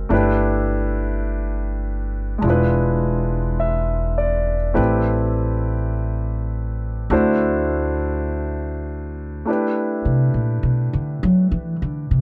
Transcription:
0.00 0.11 G#3 soft
0.00 0.11 C4 soft
0.00 0.11 D#4 soft
0.00 0.11 F#4 soft
0.00 0.12 A#4 soft
0.09 2.40 G1 medium
0.09 2.43 A3 soft
0.09 2.40 D4 soft
0.09 2.42 E4 soft
0.09 2.45 G4 soft
0.13 2.45 B4 medium
2.38 4.73 E1 medium
2.38 4.75 G#3 soft
2.38 4.77 D4 soft
2.44 4.73 E4 soft
2.44 4.80 F4 soft
2.50 4.74 B4 soft
3.60 4.55 E5 soft
4.18 5.03 D5 soft
4.74 7.07 A1 medium
4.74 7.09 A3 soft
4.74 7.10 C4 soft
4.74 7.10 E4 soft
4.74 7.11 G4 soft
4.74 7.11 B4 soft
7.10 9.43 D2 medium
7.10 9.44 A3 soft
7.10 9.46 D4 soft
7.10 9.46 E4 soft
7.10 9.47 F#4 soft
7.10 9.48 C5 medium
9.46 12.21 A3 soft
9.46 12.21 D4 soft
9.46 12.21 E4 soft
9.46 12.21 G4 soft
9.50 12.21 B4 soft
10.05 10.33 C3 medium
10.34 10.58 A#2 medium
10.63 10.93 B2 medium
10.93 11.22 D3 medium
11.23 11.51 F#3 medium
11.52 11.75 E3 medium
11.82 12.10 D3 medium
12.11 12.21 C3 medium

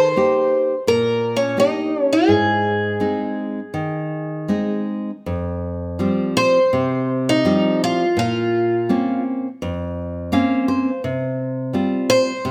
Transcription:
0.00 0.14 D#3 medium
0.00 0.83 C5 loud
0.16 0.73 A#3 medium
0.16 0.73 D#4 soft
0.16 0.73 G4 medium
0.87 1.56 A#2 medium
0.87 1.36 A#4 loud
1.36 1.59 C#4 medium
1.57 2.14 A#3 soft
1.57 2.14 D#4 soft
1.57 2.02 D#4 medium
1.57 2.15 G4 medium
2.02 2.14 C#4 medium
2.13 4.46 G#4 medium
2.28 2.98 G#2 medium
3.00 3.59 G#3 soft
3.00 3.59 C4 soft
3.00 3.59 D#4 soft
3.74 4.47 D#3 medium
4.48 5.10 G#3 soft
4.48 5.10 C4 soft
4.48 5.10 D#4 medium
5.26 5.98 F2 medium
5.99 6.58 F3 soft
5.99 6.58 G3 soft
5.99 6.58 C4 medium
6.37 7.31 C5 loud
6.73 7.44 C3 medium
7.29 7.83 D#4 medium
7.45 8.03 F3 medium
7.45 8.04 G3 medium
7.45 8.04 C4 medium
7.84 8.17 F4 medium
8.17 8.87 A#2 medium
8.17 9.22 F4 medium
8.89 9.47 A#3 soft
8.89 9.47 C4 soft
8.89 9.47 C#4 medium
9.62 10.31 F2 medium
10.32 10.89 A#3 medium
10.32 10.89 C4 medium
10.32 10.90 C#4 medium
10.32 10.66 F5 medium
10.68 11.01 C5 medium
11.04 11.72 C3 medium
11.73 12.30 G3 soft
11.73 12.31 C4 soft
11.73 12.31 F4 medium
12.10 12.51 C5 loud
12.45 12.51 C3 medium

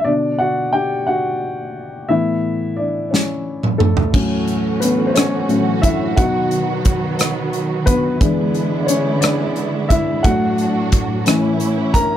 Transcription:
0.04 1.04 B2 soft
0.04 1.04 D3 soft
0.04 0.38 D4 medium
0.04 0.41 D5 medium
0.39 0.72 F#4 medium
0.39 0.75 F#5 medium
0.73 1.06 G4 medium
0.73 1.09 G5 medium
1.07 2.07 F#4 soft
1.07 2.06 F#5 medium
2.09 4.09 A2 soft
2.09 4.10 E3 soft
2.09 4.10 B3 soft
2.09 2.74 E4 medium
2.09 2.73 E5 medium
2.77 2.86 D4 soft
2.77 2.84 D5 medium
3.11 3.85 C#4 soft
3.11 3.84 C#5 soft
3.11 snare soft
3.63 mid tom soft
3.78 4.78 A3 soft
3.78 4.84 A4 medium
3.78 mid tom medium
3.97 floor tom medium
4.13 4.58 A2 soft
4.13 6.16 E3 medium
4.13 4.59 F#3 soft
4.13 6.16 A3 medium
4.13 4.59 C#4 soft
4.13 6.16 C#4 medium
4.13 8.18 F#4 medium
4.13 kick loud
4.13 crash medium
4.48 closed hi-hat soft
4.80 5.07 B3 soft
4.80 5.09 B4 medium
4.80 closed hi-hat medium
5.07 5.15 C5 medium
5.15 5.48 C#4 medium
5.15 5.85 C#5 medium
5.15 cross-stick medium
5.15 closed hi-hat medium
5.49 5.80 A2 soft
5.49 5.80 F#3 soft
5.49 5.80 C#4 soft
5.49 closed hi-hat soft
5.82 6.15 E4 medium
5.82 6.18 E5 medium
5.82 kick medium
5.82 closed hi-hat medium
6.16 8.17 B2 soft
6.16 8.20 D#3 medium
6.16 8.17 F#3 soft
6.16 8.20 F#3 medium
6.16 8.19 B3 medium
6.16 8.17 D#4 medium
6.16 7.50 F#4 medium
6.16 7.49 F#5 medium
6.16 kick loud
6.16 closed hi-hat medium
6.51 closed hi-hat soft
6.85 kick medium
6.85 closed hi-hat medium
7.19 cross-stick medium
7.19 closed hi-hat medium
7.53 closed hi-hat soft
7.86 8.79 B3 medium
7.86 8.84 B4 medium
7.86 kick medium
7.86 closed hi-hat medium
8.21 10.23 D3 medium
8.21 10.21 E3 soft
8.21 10.23 G#3 medium
8.21 10.21 G#3 soft
8.21 10.23 B3 medium
8.21 9.22 D4 medium
8.21 10.23 E4 medium
8.21 kick medium
8.21 closed hi-hat medium
8.54 closed hi-hat soft
8.80 8.88 D5 soft
8.87 9.21 C#4 soft
8.87 9.19 C#5 medium
8.87 closed hi-hat medium
9.21 9.87 D4 medium
9.21 9.86 D5 medium
9.21 cross-stick loud
9.21 closed hi-hat medium
9.56 closed hi-hat soft
9.89 10.23 E4 medium
9.89 10.21 E5 medium
9.89 kick medium
9.89 closed hi-hat medium
10.23 11.22 A2 soft
10.23 12.16 A2 medium
10.23 11.23 F#3 soft
10.23 11.26 F#3 medium
10.23 11.23 A3 medium
10.23 11.26 D4 medium
10.23 11.26 F#4 medium
10.23 11.57 F#4 medium
10.23 11.56 F#5 medium
10.23 kick medium
10.23 closed hi-hat medium
10.58 closed hi-hat soft
10.92 kick medium
10.92 closed hi-hat medium
11.26 11.71 A2 soft
11.26 12.16 E3 medium
11.26 11.72 E3 soft
11.26 12.16 C#4 medium
11.26 11.72 C#4 medium
11.26 12.16 E4 medium
11.26 cross-stick loud
11.26 closed hi-hat medium
11.60 closed hi-hat soft
11.94 12.16 A#4 medium
11.94 12.16 A#5 loud
11.94 kick medium
11.94 closed hi-hat medium

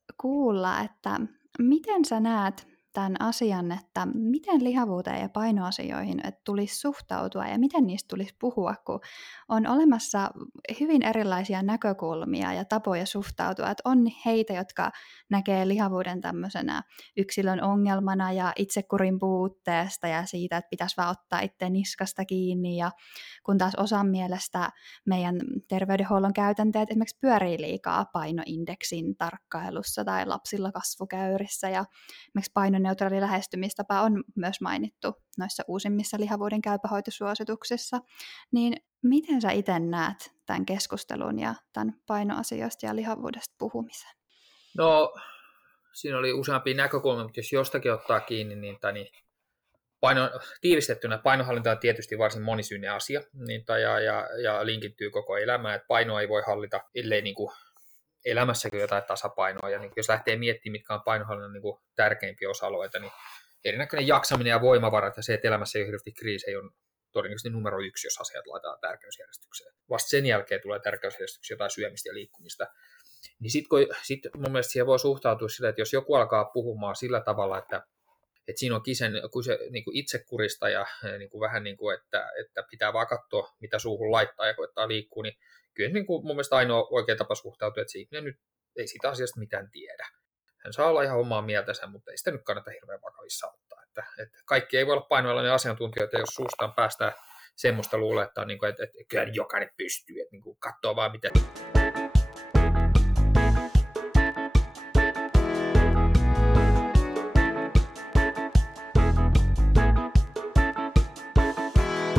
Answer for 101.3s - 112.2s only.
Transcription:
101.35 kick loud
101.35 cross-stick loud
101.35 closed hi-hat medium
101.56 closed hi-hat medium
101.74 101.87 C#4 medium
101.74 101.87 E4 loud
101.74 101.88 A4 loud
101.74 kick medium
101.74 closed hi-hat medium
101.74 cowbell medium
101.95 102.05 C#4 medium
101.95 102.05 E4 medium
101.95 102.04 A4 medium
101.95 closed hi-hat soft
102.15 kick loud
102.15 closed hi-hat medium
102.36 closed hi-hat soft
102.54 102.91 E1 medium
102.54 102.67 B3 medium
102.54 102.68 E4 medium
102.54 102.68 G#4 medium
102.54 kick loud
102.54 closed hi-hat medium
102.54 cowbell medium
102.75 102.85 B3 medium
102.75 102.85 E4 medium
102.75 102.84 G#4 medium
102.95 103.14 F#1 medium
102.95 kick loud
102.95 cross-stick loud
102.95 closed hi-hat loud
103.16 103.34 G#1 medium
103.16 closed hi-hat medium
103.35 103.54 A1 medium
103.35 103.47 B3 medium
103.35 103.48 E4 medium
103.35 103.48 G#4 loud
103.35 kick medium
103.35 open hi-hat medium
103.35 cowbell medium
103.55 103.66 B3 soft
103.55 103.65 E4 medium
103.55 103.65 G#4 medium
103.75 kick loud
103.75 closed hi-hat loud
103.95 closed hi-hat soft
103.95 cowbell medium
104.14 104.28 C#4 medium
104.14 104.28 E4 loud
104.14 104.29 A4 medium
104.14 kick medium
104.14 closed hi-hat medium
104.36 104.46 C#4 medium
104.36 104.46 E4 medium
104.36 104.45 A4 medium
104.55 kick loud
104.55 cross-stick medium
104.55 closed hi-hat medium
104.75 closed hi-hat medium
104.95 105.08 C#4 medium
104.95 105.08 E4 medium
104.95 105.09 A4 loud
104.95 kick medium
104.95 closed hi-hat medium
104.95 cowbell medium
105.15 105.26 C#4 medium
105.15 105.26 E4 medium
105.15 105.25 A4 medium
105.15 closed hi-hat soft
105.34 105.92 B2 loud
105.34 105.92 E3 loud
105.34 105.92 G#3 loud
105.34 105.92 E4 loud
105.34 kick loud
105.34 closed hi-hat loud
105.55 closed hi-hat soft
105.74 106.11 E1 medium
105.74 105.87 B3 medium
105.74 105.88 E4 medium
105.74 105.88 G#4 medium
105.74 kick medium
105.74 closed hi-hat medium
105.74 cowbell medium
105.95 106.11 E3 medium
105.95 106.11 G#3 medium
105.95 106.11 B3 medium
105.95 106.06 B3 soft
105.95 106.05 E4 soft
105.95 106.11 G#4 medium
105.95 106.05 G#4 medium
106.14 106.34 B1 medium
106.14 106.91 E3 medium
106.14 106.91 G#3 medium
106.14 106.91 B3 medium
106.14 106.91 G#4 loud
106.14 kick loud
106.14 cross-stick loud
106.14 closed hi-hat loud
106.35 106.54 A1 medium
106.35 closed hi-hat medium
106.55 106.74 G#1 medium
106.55 106.68 B3 medium
106.55 106.68 E4 medium
106.55 106.69 G#4 medium
106.55 kick medium
106.55 open hi-hat medium
106.55 cowbell medium
106.75 106.86 B3 medium
106.75 106.85 E4 soft
106.75 106.85 G#4 medium
106.75 closed hi-hat soft
106.94 107.27 F#3 medium
106.94 107.27 D4 medium
106.94 107.26 F#4 medium
106.94 kick loud
106.94 closed hi-hat loud
107.16 closed hi-hat soft
107.16 cowbell medium
107.35 107.67 C#3 medium
107.35 107.67 E3 medium
107.35 107.67 A3 medium
107.35 107.48 C#4 medium
107.35 107.67 E4 medium
107.35 107.48 E4 medium
107.35 107.49 A4 medium
107.35 kick medium
107.35 closed hi-hat medium
107.56 107.66 C#4 soft
107.56 107.66 E4 medium
107.56 107.65 A4 medium
107.75 kick medium
107.75 cross-stick medium
107.75 closed hi-hat medium
107.96 closed hi-hat medium
108.15 108.28 C#4 medium
108.15 108.28 E4 medium
108.15 108.29 A4 loud
108.15 kick medium
108.15 closed hi-hat medium
108.15 cowbell medium
108.35 108.46 C#4 medium
108.35 108.46 E4 medium
108.35 108.46 A4 medium
108.35 closed hi-hat soft
108.55 kick loud
108.55 closed hi-hat loud
108.76 closed hi-hat soft
108.95 109.32 E1 medium
108.95 109.09 B3 medium
108.95 109.09 E4 medium
108.95 109.09 G#4 medium
108.95 kick medium
108.95 open hi-hat medium
108.95 cowbell medium
109.16 109.27 B3 medium
109.16 109.26 E4 medium
109.16 109.26 G#4 medium
109.16 closed hi-hat soft
109.35 109.54 F#1 medium
109.35 kick loud
109.35 cross-stick loud
109.35 closed hi-hat loud
109.56 109.75 G#1 medium
109.56 closed hi-hat soft
109.75 109.94 A1 medium
109.75 109.89 B3 medium
109.75 109.89 E4 medium
109.75 109.89 G#4 medium
109.75 kick medium
109.75 closed hi-hat medium
109.75 cowbell medium
109.96 110.06 B3 medium
109.96 110.06 E4 medium
109.96 110.05 G#4 medium
110.15 kick loud
110.15 closed hi-hat loud
110.36 closed hi-hat soft
110.36 cowbell medium
110.55 110.68 C#4 medium
110.55 110.69 E4 medium
110.55 110.69 A4 medium
110.55 kick medium
110.55 closed hi-hat medium
110.76 110.87 C#4 medium
110.76 110.87 E4 medium
110.76 110.86 A4 medium
110.96 kick medium
110.96 cross-stick loud
110.96 closed hi-hat medium
111.16 closed hi-hat medium
111.35 111.49 C#4 medium
111.35 111.50 E4 medium
111.35 111.50 A4 medium
111.35 kick medium
111.35 open hi-hat medium
111.35 cowbell medium
111.57 111.67 C#4 medium
111.57 111.67 E4 medium
111.57 111.66 A4 medium
111.76 112.19 B2 loud
111.76 112.19 E3 loud
111.76 112.19 G#3 loud
111.76 112.19 E4 loud
111.76 kick loud
111.76 closed hi-hat loud
111.96 closed hi-hat soft
112.15 closed hi-hat medium

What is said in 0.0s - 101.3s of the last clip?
kuulla, että miten sä näet tämän asian, että miten lihavuuteen ja painoasioihin että tulisi suhtautua ja miten niistä tulisi puhua, kun on olemassa hyvin erilaisia näkökulmia ja tapoja suhtautua. Että on heitä, jotka näkee lihavuuden tämmöisenä yksilön ongelmana ja itsekurin puutteesta ja siitä, että pitäisi vaan ottaa itse niskasta kiinni. Ja kun taas osan mielestä meidän terveydenhuollon käytänteet esimerkiksi pyörii liikaa painoindeksin tarkkailussa tai lapsilla kasvukäyrissä ja esimerkiksi painon neutraali lähestymistapa on myös mainittu noissa uusimmissa lihavuuden käypähoitosuosituksissa, niin miten sä itse näet tämän keskustelun ja tämän painoasioista ja lihavuudesta puhumisen? No, siinä oli useampia näkökulmia, mutta jos jostakin ottaa kiinni, niin, tai paino, tiivistettynä painohallinta on tietysti varsin monisyinen asia niin, tai, ja, ja, ja linkittyy koko elämään, että painoa ei voi hallita, ellei niin kuin elämässäkin jotain tasapainoa, ja niin jos lähtee miettimään, mitkä on painohallinnan niin tärkeimpiä osa-alueita, niin erinäköinen jaksaminen ja voimavarat ja se, että elämässä ei ole hirveästi kriisejä, on todennäköisesti numero yksi, jos asiat laitetaan tärkeysjärjestykseen. Vasta sen jälkeen tulee tärkeysjärjestykseen jotain syömistä ja liikkumista. Niin sitten sit mun mielestä siihen voi suhtautua sillä, että jos joku alkaa puhumaan sillä tavalla, että, että siinä on kisen, kyse niin kuin itsekurista ja niin kuin vähän niin kuin, että, että pitää vaan katsoa, mitä suuhun laittaa ja koettaa liikkua, niin kyllä niin kuin mun mielestä ainoa oikea tapa suhtautua, että se ihminen nyt ei siitä asiasta mitään tiedä. Hän saa olla ihan omaa mieltänsä, mutta ei sitä nyt kannata hirveän vakavissa ottaa. Että, että kaikki ei voi olla painoilla asiantuntijoita, jos suustaan päästään semmoista luulee, että, niin että, että kyllä jokainen pystyy, että niin kuin katsoo vaan mitä